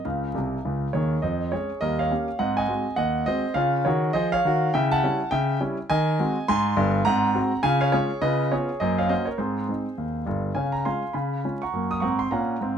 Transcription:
0.05 C#2 C#3 F5
0.35 C2 C3
0.65 C#2 C#3
0.93 D#2 D#3 G#4 C#5
1.22 F2 C5 D#5
1.52 G#3 C#4 G#4 C#5
1.81 D#2 G3 A#4 D#5
1.99 C#5 F5
2.11 A#3 C#4 G4
2.39 G#2 C4 D#5 F#5
2.57 D#5 G#5
2.68 G#3 C4 F#4
2.96 D#2 D#5 F#5
3.26 G#3 C4 F#4 C5 D#5
3.54 C#3 F4 C#5 F5
3.85 D#3 F#4 G#4 C#5
4.13 F3 G#4 C5 D#5
4.32 C#5 F5
4.45 D#3 F#4
4.74 C#3 E4 E5 G5
4.91 F#5 A5
5.03 G3 C#4 E4
5.31 C#3 E5 G5
5.61 G3 C#4 E4
5.90 D#3 D#5 G#5
6.19 G#3 C4 F#4
6.48 G#2 G#5 C6
6.76 G1 G2
7.05 G#2 C4 F#5 A#5
7.35 G#3 C4 F#4
7.63 C#3 F4 F5 G#5
7.81 C#5 F5
7.92 G#3 C#4 F4 G#4 C#5
8.21 C#3 F4 B4 D#5
8.52 B3 C#4 F4 G#4 C#5
8.80 F#2 A#3 C5 D#5
8.98 C#5 F5
9.09 A#3 C#4 F#4 C5 D#5
9.25 A#4 C#5
9.38 G#2 C4 G#4 C5
9.69 G#3 C4 D#4
9.98 D#2
10.26 G1 G2
10.55 C#3 C#5 F5 G#5
10.72 A#5
10.85 G#3 C#4 F4 F5 G#5 C6
11.13 C#3 F5 G#5 B5
11.45 G#3 C#4 F4
11.62 F#5 A#5 C#6
11.73 F#2 A#3
11.91 D#6
12.00 G#2 C4 F#5 A#5 C#6
12.19 C6
12.31 A#2 C#4 F5 F#5 A#5
12.61 G#2 C4

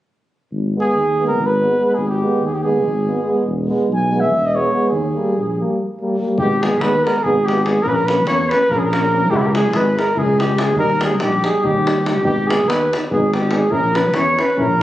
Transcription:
0.51 G#1
0.76 G#3 B3
0.80 G#4
0.95 D#2
1.18 G#3 B3
1.27 A#4
1.37 G#1
1.46 B4
1.59 G#3 B3
1.78 G#3 B3
1.94 G#1 G#4
2.08 G4
2.21 G#3 B3
2.41 D#2
2.46 G#4
2.54 G4
2.63 G#3 B3 G#4
2.85 G#1
3.06 G#3 B3
3.24 G#3 B3
3.45 E1
3.68 G#3 B3
3.88 B1
3.95 G#5
4.10 G#3 B3
4.20 E5
4.32 E1
4.46 D#5
4.52 G#3 B3 C#5
4.72 G#3 B3
4.89 D#2 G#4
5.15 G3 A#3
5.35 A#1
5.58 G3 A#3
6.00 G3 A#3
6.19 G3 A#3
6.37 G#1 G#3 B3 G4, davul low
6.61 G#3 B3 G#4, davul high
6.73 davul high
6.78 D#2 B4, davul high
6.82 G#3 B3
7.02 G#3 B3 A#4
7.07 davul high
7.16 davul high
7.22 G#1 B3 G#4, davul low
7.26 G#3
7.45 G#3 G4, davul high
7.50 B3
7.58 davul high
7.62 G#4, davul high
7.67 G#3 B3
7.81 A#1 A#4, davul low
7.86 A#3 C#4 B4
7.93 A#4
8.04 B4, davul high
8.09 A#3 C#4
8.17 davul high
8.26 E2 A#3 C#4 C#5, davul high
8.49 A#3 B4, davul high
8.54 C#4
8.69 A#1 A#3 A#4, davul low
8.73 C#4 G#4
8.79 G#4
8.85 A#4
8.92 A#3 C#4, davul high
9.05 davul high
9.12 A#3 C#4
9.29 C#2 G#3 E4 G4, davul low
9.36 E4
9.41 G4
9.46 A#4
9.54 G#3 E4 G#4, davul high
9.66 davul high
9.73 G#1 G#3 E4 B4, davul high
9.96 G#3 E4 A#4, davul high
10.08 davul high
10.15 C#2 G#3 E4 G#4, davul low
10.38 G#3 E4 G4, davul high
10.49 davul high
10.57 G#3 E4 G#4, davul high
10.76 D#2 G3 D#4 A#4, davul low
10.80 A#4
10.90 davul high
10.99 G3 D#4 G#4, davul high
11.04 G#4
11.11 davul high
11.19 A#1 G3 D#4 G4, davul high
11.33 davul high
11.42 G3 D#4 G#4, davul high
11.47 G#4
11.63 D#2 G3 D#4 G4, davul low
11.85 G3 D#4, davul high
11.96 davul high
12.05 G3 D#4 G4, davul high
12.11 G4
12.16 davul high
12.22 G#1 B3 D#4 G4, davul low
12.30 G4
12.47 B3 D#4 G#4, davul high
12.51 G#4
12.60 davul high
12.66 D#2 B3 D#4 B4, davul high
12.72 B4
12.91 B3, davul high
12.96 D#4
13.04 davul high
13.10 G#1 B3 G#4, davul low
13.16 D#4
13.32 B3 G4, davul high
13.36 D#4 G4
13.43 davul high
13.51 B3 D#4 G#4, davul high
13.57 G#4
13.69 A#1 C#4 E4 A#4, davul low
13.73 A#4
13.94 C#4 E4 B4, davul high
14.06 davul high
14.14 E2 C#4 E4 C#5, davul high
14.18 C#5
14.39 C#4 E4 B4, davul high
14.50 davul high
14.56 A#1 C#4 E4 A#4, davul low
14.65 A#4
14.79 C#4 E4

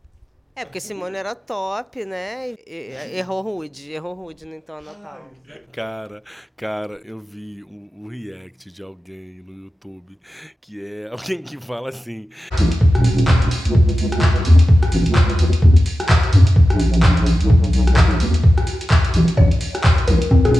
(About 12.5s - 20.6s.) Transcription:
12.57 B1, open hi-hat
12.72 closed hi-hat
12.81 kick
12.95 D#1, cross-stick, closed hi-hat
13.04 open hi-hat
13.18 closed hi-hat
13.28 kick, clap
13.42 closed hi-hat
13.51 open hi-hat
13.65 C#2, closed hi-hat
13.75 kick
13.89 closed hi-hat
13.98 open hi-hat
14.12 cross-stick, closed hi-hat
14.22 kick, clap
14.36 closed hi-hat
14.45 E2, open hi-hat
14.59 closed hi-hat
14.69 kick
14.83 cross-stick, closed hi-hat
14.92 G#1, open hi-hat
15.06 C#2, closed hi-hat
15.15 kick, clap
15.30 closed hi-hat
15.39 C#2, open hi-hat
15.53 closed hi-hat
15.62 D#2, kick
15.76 closed hi-hat
15.86 open hi-hat
16.00 cross-stick, closed hi-hat
16.09 kick, clap
16.23 closed hi-hat
16.33 F#2, open hi-hat
16.47 closed hi-hat
16.56 kick
16.70 A#1, cross-stick, closed hi-hat
16.79 open hi-hat
16.94 closed hi-hat
17.03 kick, clap
17.17 closed hi-hat
17.26 open hi-hat
17.40 B1, closed hi-hat
17.50 kick
17.64 closed hi-hat
17.73 open hi-hat
17.87 cross-stick, closed hi-hat
17.97 kick, clap
18.11 closed hi-hat
18.20 D2, open hi-hat
18.34 closed hi-hat
18.44 kick
18.58 cross-stick, closed hi-hat
18.67 open hi-hat
18.81 closed hi-hat
18.90 kick, clap
19.04 closed hi-hat
19.14 A1, open hi-hat
19.28 closed hi-hat
19.37 G#1 C#5, kick
19.51 closed hi-hat
19.61 open hi-hat
19.75 cross-stick, closed hi-hat
19.84 kick, clap
19.98 closed hi-hat
20.08 B1 A#4, open hi-hat
20.22 closed hi-hat
20.31 kick, high conga
20.45 D#1 G#4, cross-stick, closed hi-hat
20.54 open hi-hat

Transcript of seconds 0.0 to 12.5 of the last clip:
É, porque Simone era top, né? E- e- errou rude, errou rude no Então Natal. Cara, cara, eu vi o, o react de alguém no YouTube que é alguém que fala assim,